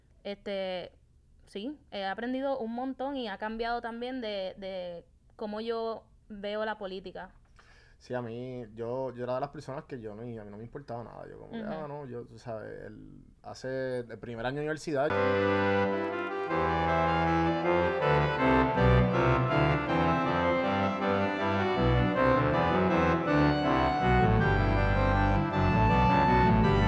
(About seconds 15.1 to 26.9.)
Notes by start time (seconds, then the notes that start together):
Already playing: G2 G3 B4
15.15 C4
15.34 D4
15.91 E4
16.11 F4
16.30 G4
16.49 E2 E3 G4 C5
16.68 D5
16.87 C5 E5
17.06 F5
17.25 E4 E5
17.45 D5
17.63 F2 F3 F4 C5
17.82 G4
18.01 D2 D3 A4 B4
18.20 B4
18.38 C2 C3 A4 C5
18.76 B1 B2 G4 D5
19.13 C2 C3 F4 E5
19.50 D2 D3 E4 F5
19.69 D4
19.87 E2 E3 C4 G5
20.06 E5
20.25 F2 F3 D5
20.44 C5
20.63 G2 G3 D5
20.82 E5
21.00 G2 G3 B3 D5
21.20 D4
21.38 G2 G3 E4
21.58 F#4
21.76 B1 B2 E4
21.95 D4
22.15 C2 C3 C4 C5
22.33 D2 D3
22.52 E2 E3 B3 D5
22.70 F#2 F#3
22.89 E2 E3 C4 E5
23.26 D2 D3 D4 F#5
23.63 C2 C3 E4
24.01 B1 B2 F#4
24.20 A1 A2
24.39 G1 G2 G4 G5
24.58 E4
24.76 D4
24.95 C4
25.14 D4
25.33 E4
25.52 F#1 F#2 D4 A5
25.70 A1 A2
25.89 B1 B2 D5
26.07 C#2 C#3
26.26 B1 B2 F#4
26.44 A1 A2
26.63 G1 G2 G4 B5
26.82 A4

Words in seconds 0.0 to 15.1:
este, sí, he aprendido un montón y ha cambiado también de, de cómo yo veo la política. Sí, a mí, yo, yo era de las personas que yo no, a mí no me importaba nada. Yo como que, ah, no, yo, tú sabes, el, hace el primer año de universidad